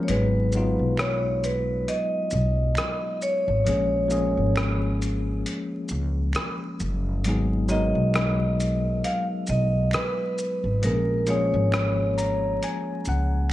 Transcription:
Already playing: tine electric piano F3
0.03 vibraphone C#5
0.08 upright bass G#1, tine electric piano F#3 G#3 B3 D#4 G#4, vibraphone B4, closed hi-hat
0.52 tine electric piano F#3 G#3 B3, shaker
0.56 tine electric piano D#4 F4
0.79 upright bass B1
0.97 vibraphone C#5, finger snap, cross-stick, closed hi-hat
1.44 vibraphone B4, closed hi-hat, shaker
1.88 vibraphone D#5, closed hi-hat
2.31 upright bass B1, shaker
2.75 finger snap, cross-stick, closed hi-hat
3.22 vibraphone C#5, shaker
3.48 upright bass G#1
3.65 upright bass A#1, tine electric piano F3 G#3 A#3 C#4 G#4, vibraphone C#5, closed hi-hat
4.09 tine electric piano F3 G#3 A#3 C#4 G#4, shaker
4.37 upright bass G#1
4.56 finger snap, cross-stick, closed hi-hat
5.02 closed hi-hat, shaker
5.46 closed hi-hat
5.89 upright bass C#2, shaker
6.33 finger snap, cross-stick, closed hi-hat
6.80 upright bass F#1, shaker
7.24 upright bass G#1, tine electric piano F#3 G#3 B3 D#4, closed hi-hat
7.29 tine electric piano G#4
7.69 tine electric piano F#3 G#3 B3 D#4 A#4, vibraphone D#5, shaker
7.95 upright bass B1
8.14 finger snap, cross-stick, closed hi-hat
8.60 closed hi-hat, shaker
9.04 vibraphone F5, closed hi-hat
9.47 upright bass B1, vibraphone D#5, shaker
9.91 vibraphone B4, finger snap, cross-stick, closed hi-hat
10.38 shaker
10.64 upright bass G#1
10.82 upright bass A#1, tine electric piano F3 G#3 A#3 C#4 G#4, vibraphone A#4, closed hi-hat
11.27 tine electric piano F3 G#3 A#3 C#4 G#4, vibraphone C#5, closed hi-hat, shaker
11.54 upright bass G#1
11.72 finger snap, cross-stick, closed hi-hat
12.18 tine electric piano A#5, closed hi-hat, shaker
12.63 tine electric piano G#5, closed hi-hat
13.05 upright bass C#2, tine electric piano F#5, shaker

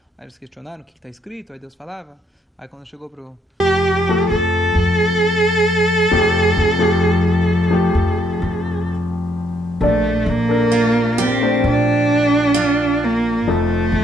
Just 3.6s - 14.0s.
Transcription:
Already playing: grand piano F1 F2 F3 A3 G4, upright bass F2, cello G4
4.09 grand piano F3 A3 A4
4.30 upright bass F2, cello A4
4.75 upright bass F2
6.11 grand piano F1 F2 F3 A3 G4, upright bass F2
6.58 upright bass F2
6.79 grand piano F3 A3 G4
7.71 grand piano F3 A3 G4
7.95 upright bass F2
8.42 upright bass F2
9.81 upright bass A#1, grand piano A#1 A#2 D4 A4 D5, cello A3
10.26 upright bass A#2, cello A#3
10.49 grand piano D4 A4 A#4
10.72 steel-string acoustic guitar F4
11.18 cello C4, steel-string acoustic guitar G4
11.42 grand piano A3 D4 C5
11.64 upright bass A#1, cello D4
12.54 steel-string acoustic guitar F4
13.04 cello A#3
13.46 upright bass F1, grand piano F1 F2 F3 D#4 A4, cello A3
13.92 upright bass F2

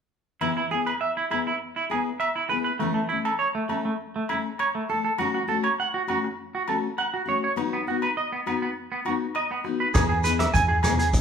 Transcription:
0.41 steel-string acoustic guitar E3 B3 E4 G#4, clean electric guitar E4, low agogo
0.57 clean electric guitar E4
0.71 steel-string acoustic guitar B3 E4 G#4, clean electric guitar G#4
0.86 clean electric guitar B4, low agogo
1.01 clean electric guitar E5
1.17 clean electric guitar E4
1.30 steel-string acoustic guitar B3 E4 G#4, clean electric guitar E4, low agogo
1.47 clean electric guitar E4
1.76 clean electric guitar E4
1.90 steel-string acoustic guitar B3 E4 G#4, clean electric guitar G#4, low agogo
2.20 clean electric guitar E5, low agogo
2.36 clean electric guitar E4
2.49 steel-string acoustic guitar B3 E4 G#4, clean electric guitar B4
2.64 clean electric guitar B4
2.79 steel-string acoustic guitar E3 A3 C#4 A4, clean electric guitar A3, low agogo
2.94 clean electric guitar A3
3.09 steel-string acoustic guitar A3 C#4, clean electric guitar E4, muted steel-string acoustic guitar stroke
3.25 clean electric guitar A4, low agogo
3.39 clean electric guitar C#5
3.55 clean electric guitar A3
3.69 clean electric guitar A3, steel-string acoustic guitar A3 C#4 A4, low agogo
3.85 clean electric guitar A3
4.16 clean electric guitar A3
4.29 steel-string acoustic guitar A3 C#4 A4, clean electric guitar E4, low agogo
4.59 clean electric guitar C#5, low agogo
4.75 clean electric guitar A3
4.89 steel-string acoustic guitar A3 A4, clean electric guitar A4
5.05 clean electric guitar A4
5.18 steel-string acoustic guitar F#3 A3 C#4 F#4, clean electric guitar F#4, low agogo
5.34 clean electric guitar F#4
5.48 steel-string acoustic guitar A3 C#4 F#4, clean electric guitar A4
5.64 clean electric guitar C#5, low agogo
5.80 clean electric guitar F#5
5.94 clean electric guitar F#4
6.07 steel-string acoustic guitar A3 C#4 F#4, clean electric guitar F#4, low agogo
6.24 muted clean electric guitar stroke
6.55 clean electric guitar F#4
6.68 steel-string acoustic guitar A3 C#4 F#4, clean electric guitar A4, low agogo
6.98 clean electric guitar F#5, low agogo
7.14 clean electric guitar F#4
7.26 steel-string acoustic guitar A3 C#4 F#4, clean electric guitar C#5
7.44 clean electric guitar C#5
7.56 steel-string acoustic guitar F#3 B3 D#4 F#4, muted clean electric guitar stroke, low agogo
7.73 clean electric guitar B3
7.87 steel-string acoustic guitar B3 D#4 F#4, clean electric guitar F#4
8.02 clean electric guitar B4, low agogo
8.17 clean electric guitar D#5
8.32 clean electric guitar B3
8.46 clean electric guitar B3, steel-string acoustic guitar B3 D#4 F#4, low agogo
8.62 clean electric guitar B3
8.92 clean electric guitar B3
9.05 steel-string acoustic guitar B3 D#4 F#4, clean electric guitar F#4, low agogo
9.35 clean electric guitar D#5, low agogo
9.51 clean electric guitar B3
9.64 steel-string acoustic guitar B3 D#4 F#4, muted clean electric guitar stroke
9.80 clean electric guitar B4
9.94 fingered electric bass E2, steel-string acoustic guitar E3 B3 E4 G#4, clean electric guitar G#4, kick, cross-stick, closed hi-hat, low agogo, shekere
10.09 clean electric guitar G#4
10.24 steel-string acoustic guitar B3 E4 G#4, clean electric guitar B4, closed hi-hat, shekere
10.39 clean electric guitar E5, cross-stick, closed hi-hat, high conga, low agogo
10.54 fingered electric bass E2, clean electric guitar G#5, kick, closed hi-hat, shekere
10.69 clean electric guitar G#4
10.83 steel-string acoustic guitar E4 G#4, clean electric guitar G#4, cross-stick, closed hi-hat, high conga, low conga, low agogo, shekere
10.87 steel-string acoustic guitar B3
10.99 clean electric guitar G#4, closed hi-hat
11.13 fingered electric bass B1, kick, closed hi-hat, shekere

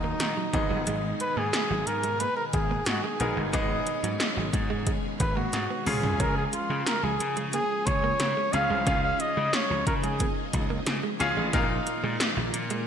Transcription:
Already playing: slap bass D#2, string machine A#2 D#3 F#3 D#4 F#4, grand piano D#3 A#3 D#4 F4 F#4 D#5, flugelhorn D#4
0.04 clean electric guitar A#3
0.20 slap bass D#3, snare, closed hi-hat
0.37 clean electric guitar F#3
0.53 slap bass G#1, grand piano G#2 B3 D#4 G#4 D#5, string machine B2 G#3 G#4, muted clean electric guitar stroke, kick, closed hi-hat
0.70 slap bass G1, clean electric guitar F#3
0.87 slap bass G#1, clean electric guitar G#3, closed hi-hat
1.20 flugelhorn B4, muted clean electric guitar stroke, closed hi-hat
1.37 slap bass G#2, clean electric guitar A#3, flugelhorn G#4
1.53 snare, closed hi-hat
1.70 slap bass G#1, clean electric guitar F#3
1.87 slap bass G#2, flugelhorn A#4, muted clean electric guitar stroke, closed hi-hat
2.03 clean electric guitar G#3, closed hi-hat
2.20 clean electric guitar A#3, flugelhorn B4, closed hi-hat
2.37 flugelhorn A#4
2.53 slap bass G#1, flugelhorn G#4, muted clean electric guitar stroke, kick, closed hi-hat
2.71 clean electric guitar A#3
2.86 slap bass G#2, flugelhorn F#4, snare, closed hi-hat
3.04 clean electric guitar G#3, flugelhorn G#4
3.20 slap bass A#1, grand piano G#2 B3 D#4 G#4 A#4, string machine C#4, muted clean electric guitar stroke, closed hi-hat
3.37 slap bass G1, clean electric guitar G#3
3.53 slap bass G#1, clean electric guitar G#3, grand piano B3 D#4 G#4 D#5, kick, closed hi-hat
3.87 muted clean electric guitar stroke, closed hi-hat
4.03 slap bass G#2, clean electric guitar F#3, closed hi-hat
4.20 snare, closed hi-hat
4.37 slap bass G#1, clean electric guitar F#3
4.53 slap bass G#2, muted clean electric guitar stroke, kick, closed hi-hat
4.70 clean electric guitar G#3
4.87 clean electric guitar G#3, kick, closed hi-hat
5.20 slap bass G#1, flugelhorn B4, muted clean electric guitar stroke, kick, closed hi-hat
5.37 clean electric guitar A#3, flugelhorn F#4
5.53 slap bass G#2, snare, closed hi-hat
5.70 clean electric guitar B3
5.86 slap bass C#2, string machine C#3 F3 F4, grand piano C#3 C#4 F4 G#4 F5, flugelhorn G#4, muted clean electric guitar stroke, mid tom, open hi-hat
6.03 slap bass C2, clean electric guitar C#4, floor tom
6.20 slap bass C#2, clean electric guitar C#4, flugelhorn A#4, kick, closed hi-hat
6.37 flugelhorn G#4
6.53 flugelhorn F4, muted clean electric guitar stroke, closed hi-hat
6.70 slap bass C#3, clean electric guitar G#3
6.86 flugelhorn A#4, snare, closed hi-hat
7.03 slap bass C#2, clean electric guitar F3, flugelhorn G#4
7.20 slap bass C#3, muted clean electric guitar stroke, closed hi-hat
7.37 clean electric guitar G#3, closed hi-hat
7.53 clean electric guitar A#3, flugelhorn G#4, closed hi-hat
7.87 slap bass C#2, flugelhorn C#5, muted clean electric guitar stroke, kick, closed hi-hat
8.04 clean electric guitar A#3
8.20 slap bass C#3, snare, closed hi-hat
8.37 clean electric guitar G#3
8.53 slap bass C#2, grand piano C#3 C#4 F4 G#4 F5, string machine D#4, flugelhorn F5, muted clean electric guitar stroke, closed hi-hat
8.70 slap bass C2, clean electric guitar G#3
8.86 slap bass C#2, grand piano C#4 F4 G#4 F5, clean electric guitar C#4, kick, closed hi-hat
9.04 flugelhorn F5
9.20 flugelhorn D#5, muted clean electric guitar stroke, closed hi-hat
9.37 slap bass C#3, clean electric guitar G#3
9.53 flugelhorn C#5, snare, closed hi-hat
9.70 slap bass C#2, clean electric guitar F3
9.87 slap bass C#3, flugelhorn A#4, muted clean electric guitar stroke, kick, closed hi-hat
10.04 clean electric guitar G#3, flugelhorn G#4, closed hi-hat
10.20 clean electric guitar A#3, kick, closed hi-hat
10.53 slap bass C#2, muted clean electric guitar stroke, kick, closed hi-hat
10.70 clean electric guitar A#3
10.86 slap bass C#3, snare, closed hi-hat
11.03 clean electric guitar G#3
11.20 slap bass C#2, grand piano C#4 F4 G#4 F5, muted clean electric guitar stroke, closed hi-hat
11.37 slap bass A1, clean electric guitar G#3
11.53 slap bass A#1, grand piano A#2 D#4 F4 A#4 F5, string machine D#3 A#3 F4 A#4, clean electric guitar A#3, kick, closed hi-hat
11.87 muted clean electric guitar stroke, closed hi-hat
12.03 slap bass A#2, clean electric guitar G#3
12.20 snare, closed hi-hat
12.37 slap bass A#1, clean electric guitar F3
12.53 slap bass A#2, muted clean electric guitar stroke, closed hi-hat
12.70 clean electric guitar G#3, closed hi-hat

